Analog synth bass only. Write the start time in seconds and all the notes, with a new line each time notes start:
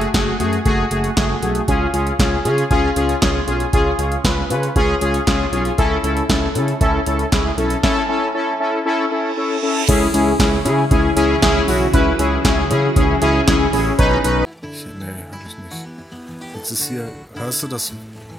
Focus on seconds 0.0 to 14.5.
0.14 F#1
0.40 F#2
0.66 F#1
0.91 F#1
1.17 F#1
1.42 B1
1.68 C#2
1.94 C#2
2.19 C#2
2.45 C#3
2.71 C#2
2.96 C#2
3.22 C#2
3.47 B1
3.73 C#2
3.99 C#2
4.24 C#2
4.50 C#3
4.76 C#2
5.01 C#2
5.27 C#2
5.52 B1
5.78 C#2
6.04 C#2
6.29 C#2
6.55 C#3
6.81 C#2
7.06 C#2
7.32 C#2
7.58 B1
9.89 C#2
10.14 C#2
10.39 C#2
10.65 C#3
10.91 C#2
11.17 C#2
11.43 C#2
11.68 B1
11.93 C#2
12.19 C#2
12.45 C#2
12.70 C#3
12.96 C#2
13.22 C#2
13.48 C#2
13.73 A1
13.99 B1
14.24 B1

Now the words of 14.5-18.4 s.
Ich, nee, hab ich nicht. Jetzt ist hier. Hörst du das?